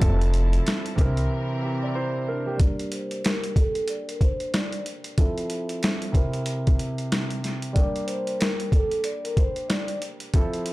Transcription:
Already playing: A5
0.00 F1 F3 C4 E4 A4, kick, closed hi-hat
0.21 closed hi-hat
0.34 closed hi-hat
0.53 closed hi-hat
0.67 snare, closed hi-hat
0.86 closed hi-hat
0.96 C2 C3 E3 C4 D4 A#4, kick, closed hi-hat
1.00 A#4
1.05 E4
1.17 closed hi-hat
1.62 G4 E5
1.83 D5
1.95 E4 C5
2.28 D4 A#4
2.46 A#3 G4
2.57 G3 D4 G4 D5, kick, closed hi-hat
2.62 A#3
2.79 closed hi-hat
2.92 C5, closed hi-hat
3.11 closed hi-hat
3.24 A#4, snare, closed hi-hat
3.44 closed hi-hat
3.56 A4, kick, closed hi-hat
3.75 closed hi-hat
3.88 D5, closed hi-hat
4.08 A#4, closed hi-hat
4.21 C5, kick, closed hi-hat
4.40 closed hi-hat
4.53 D5, snare, closed hi-hat
4.72 closed hi-hat
4.86 closed hi-hat
5.04 closed hi-hat
5.18 F3 C4 E4 A4, kick, closed hi-hat
5.38 closed hi-hat
5.50 closed hi-hat
5.69 closed hi-hat
5.83 snare, closed hi-hat
6.02 closed hi-hat
6.12 C3 C4 E4, kick, closed hi-hat
6.17 A#4
6.33 closed hi-hat
6.46 closed hi-hat
6.67 kick, closed hi-hat
6.79 closed hi-hat
6.98 closed hi-hat
7.12 snare, closed hi-hat
7.30 closed hi-hat
7.44 snare, closed hi-hat
7.62 closed hi-hat
7.73 G3 D4 G4 D5, kick, closed hi-hat
7.78 A#3
7.96 closed hi-hat
8.06 C5, closed hi-hat
8.27 closed hi-hat
8.39 A#4, snare, closed hi-hat
8.60 closed hi-hat
8.72 A4, kick, closed hi-hat
8.91 closed hi-hat
9.04 D5, closed hi-hat
9.24 A#4, closed hi-hat
9.37 C5, kick, closed hi-hat
9.56 closed hi-hat
9.69 D5, snare, closed hi-hat
9.88 closed hi-hat
10.02 closed hi-hat
10.20 closed hi-hat
10.34 F3 C4 E4 A4, kick, closed hi-hat
10.54 closed hi-hat
10.66 closed hi-hat

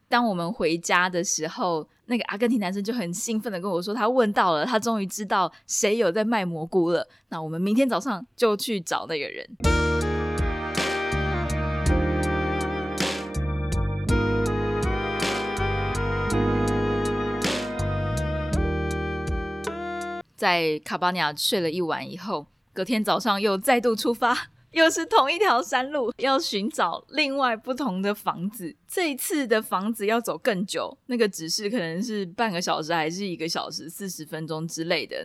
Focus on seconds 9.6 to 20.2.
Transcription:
9.62 D#2 A#2 A#3 D#4 A#4 D5 G5 D6, kick, closed hi-hat, crash
9.68 F4 A#4
10.01 G#4, closed hi-hat
10.38 G4, kick, closed hi-hat
10.75 G4, snare, closed hi-hat
11.12 D2, closed hi-hat
11.34 F4
11.45 D4
11.50 D2 D#4, closed hi-hat
11.84 D#2 G3 D4 D#4, kick, closed hi-hat
11.89 F4 G4 C5
12.23 closed hi-hat
12.61 closed hi-hat
12.98 snare, closed hi-hat
13.35 D2, closed hi-hat
13.72 G1, kick, closed hi-hat
14.07 G#1 G#3 B3 D#4 F4 A#4 D#5 F5 D#6, kick, closed hi-hat
14.12 F4 A#4
14.46 G#4, closed hi-hat
14.83 G4, kick, closed hi-hat
15.20 snare, closed hi-hat
15.57 G1 G4, closed hi-hat
15.95 G1 A#4, closed hi-hat
16.27 G#3 A#3, closed hi-hat
16.32 G#1 D#4 F4 G#4 A#4
16.36 B3
16.68 closed hi-hat
17.05 closed hi-hat
17.42 snare, closed hi-hat
17.46 D#4
17.79 G1, closed hi-hat
18.17 D2, closed hi-hat
18.51 D#2 G3 D#4 D5, kick, closed hi-hat
18.56 F4 G4 A4
18.64 A#4
18.91 closed hi-hat
19.27 G4, kick, closed hi-hat
19.64 F4, cross-stick, closed hi-hat
20.01 closed hi-hat

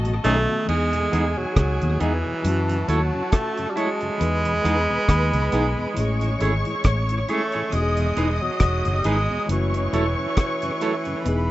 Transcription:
Already playing: A1 D#3 A3 B3 C#4 F#4 A4 D#5 A5
0.05 B2 F#3, closed hi-hat
0.23 B1 D#3 A3 B3 C#4 D#4 G#4 A4, closed hi-hat
0.49 B2 F#3
0.65 E2 E3 G#3 B3 G#4 G#5, crash
0.70 D#4 G#4
0.93 E2 B2, closed hi-hat
1.12 E2 E3 G#3 B3 D#4 G#4, closed hi-hat
1.37 E2 B2 F#3
1.56 C#2, kick, cross-stick, closed hi-hat
1.82 D#2 E2 B2, closed hi-hat
2.00 E2 E3 G#3 B3 D#4 G#4, closed hi-hat
2.25 E2 B2
2.42 F#2 E3 G#3 C#4 F#4 A5, closed hi-hat
2.48 F#3 F#4
2.69 F#2 C#3, muted clean electric guitar stroke, closed hi-hat
2.88 D#2 F#3 A3 E4 A4 C#5, closed hi-hat
3.14 F#2 C#3
3.32 A3, kick, cross-stick, closed hi-hat
3.57 F#2 C#3, closed hi-hat
3.70 G3
3.76 F#3 G#3 A3 E4 A4 C#5, closed hi-hat
4.01 F#2 C#3, muted clean electric guitar stroke, closed hi-hat
4.18 E2 E3 B3 B4 B5, closed hi-hat
4.22 D#4 G#4
4.45 E2 B2, closed hi-hat
4.64 E2 E3 G#3 B3 D#4 G#4, closed hi-hat
4.90 E2 B2
5.09 D#2, kick, cross-stick, closed hi-hat
5.33 C#2 E2 B2, closed hi-hat
5.52 B1 E3 G#3 B3 D#4 G#4, closed hi-hat
5.78 E2 B2
5.94 A1 E3 C#5 C#6, closed hi-hat
5.98 C#4 G#4
6.21 A2 E3, closed hi-hat
6.41 G#1 G#3 A3 C#4 E4 G#4 C#5, closed hi-hat
6.65 A2 E3, closed hi-hat
6.84 A1, kick, cross-stick, closed hi-hat
7.09 A2 E3, closed hi-hat
7.28 G#3 A3 C#4 E4 G#4 C#5, closed hi-hat
7.52 A2 E3 E4 G#4 C#5, closed hi-hat
7.70 E1 E3 G#3 B3 D#5 D#6, closed hi-hat
7.74 D#4 F#4
7.82 G#4
7.97 E2 B2, closed hi-hat
8.17 E1 E3 G#3 D#4 G#4 B4, closed hi-hat
8.42 E2 B2 F#3
8.60 E1, kick, cross-stick, closed hi-hat
8.85 F#1 E2 B2, closed hi-hat
8.98 G3
9.04 G#1 E3 G#3 D#4 G#4 B4, closed hi-hat
9.31 E2 B2
9.46 F#1 E3 A3 C#4 C#5 C#6, closed hi-hat
9.50 E3 F#4
9.74 F#2 C#3, muted clean electric guitar stroke, closed hi-hat
9.93 E1 F#3 A3 E4 A4 C#5, closed hi-hat
10.19 F#2 C#3
10.37 kick, cross-stick, closed hi-hat
10.62 F#2 C#3, closed hi-hat
10.81 F#3 A3 E4 A4 C#5, closed hi-hat
11.05 F#2 C#3, muted clean electric guitar stroke, closed hi-hat
11.22 E1 E3 B3 B4 B5, closed hi-hat
11.26 D#4 G#4

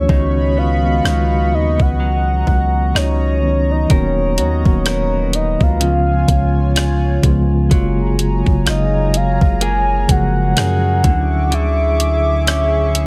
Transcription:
Already playing: E3 F#3 A3 C#4 D4 F#4 C#5 C#6
0.08 C#2 C#3 D#3 G#3 B3 C#4 D#4 D#5 B5, kick
0.12 F#4
0.57 B3 F5
0.83 D#3 G#3 B3 C#4
0.87 F#4
1.04 C#2 F#3 B3 D#4, cross-stick
1.52 D#2 D#5
1.79 C#2 F#5, kick
2.00 F#3 A#5
2.47 C#2, kick
2.95 C#2 D#4 C#5, cross-stick
3.41 D#3 G#3 B3 C#4
3.45 D#4
3.71 D#5
3.88 D#1 D#3 F#3 A#3 B3 A#4 C#5 D#5, kick, closed hi-hat
3.92 F#4
4.38 D#2 F#4 C#5, closed hi-hat
4.64 D#1 D#3 F#3 A#3 B3 F#4, kick
4.85 B3 F#4 A#4, cross-stick, closed hi-hat
5.33 D#5, closed hi-hat
5.61 C#2 F5, kick
5.78 C#3 F3 G#3 B3 F4 C#5 G#5, closed hi-hat
5.83 F4
6.28 C#2, kick, closed hi-hat
6.76 F4, cross-stick, closed hi-hat
7.22 C#2 C#3 F3 G#3 B3, kick, closed hi-hat
7.26 F4
7.69 F#1 C#3 F#3 G#3 A#3 G#4 C#5 G#5 A#5, kick, closed hi-hat
7.74 F4
8.19 closed hi-hat
8.46 F#1, kick
8.66 F#1 F4 D#5, cross-stick, closed hi-hat
9.14 F5, closed hi-hat
9.41 F#1, kick
9.61 A#3 G#4 G#5, closed hi-hat
10.07 F#1 C#3 F#3 G#3 A#3 F#5, kick, closed hi-hat
10.11 F3
10.56 F#2 A#3 G#4, cross-stick, closed hi-hat
11.02 D2 D3 F3 A3 C#4 E5 C#6 D6, kick, closed hi-hat
11.06 F#3 E4
11.51 D3 E5, closed hi-hat
12.00 closed hi-hat
12.47 C#4, cross-stick, closed hi-hat
12.95 E6, closed hi-hat

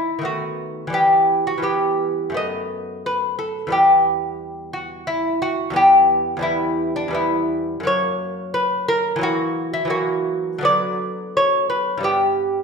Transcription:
Already playing: D#3 A3 B3 E4
0.19 D#3 A3
0.23 B3 F#4
0.87 E3 G3
0.93 B3 G4
1.47 F#4
1.58 E3 G3
1.62 B3 G4
2.30 F#2 A3
2.34 B3 D#5
3.06 B4
3.39 A4
3.67 E2 G3 B3
3.72 G4
4.73 F#4
5.07 E4
5.42 F#4
5.70 E2 G3 B3
5.76 G4
6.37 E2 G3
6.41 B3 E4
6.96 D4
7.08 E2 G3
7.13 B3 E4
7.80 F#2 F#3
7.85 A#3 C#5
8.54 B4
8.88 A#4
9.16 E3 F#3
9.21 A#3 F#4
9.74 E4
9.85 E3 F#3
9.90 A#3 F#4
10.58 D3 F#3
10.63 B3 D5
11.37 C#5
11.70 B4
11.98 G2 G3
12.03 B3 G4

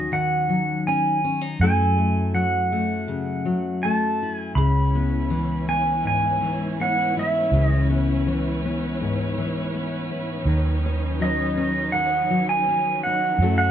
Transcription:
Already playing: D#2 D#3 F#3 C#4 D#4 F#4 D#5
0.12 D#3 F#5
0.49 F#3
0.87 C#4 G#5
1.24 C#4
1.41 D#4
1.60 F#2 F#3 A3 E4 A4 G#5
1.97 A3
2.34 F#3 F#5
2.72 A3
3.08 C#3
3.45 F#3
3.83 A3 A5
4.22 E4
4.36 G#5
4.55 C#2 C#3 G#3 C#4 E4 B4 C#5 B5
4.95 B3
5.30 E3
5.68 B3 G#5
6.03 G#2 G#5
6.42 E3
6.80 B3 F#5
7.17 E4 E5
7.52 C#2 C#3
7.66 D#5
7.90 B3
8.26 E3
8.65 B3
9.01 G#2
9.38 E3
9.74 B3
10.11 E4
10.45 D#2 D#3 F#3 D#4
10.86 C#4
11.20 F#3 D#5
11.57 C#4
11.92 D#3 F#5
12.30 F#3
12.49 G#5
12.68 C#4
13.03 D#4 F#5
13.39 F#2 F#3 A3 C#4 E4 A4 C#5
13.44 A4
13.58 F#5

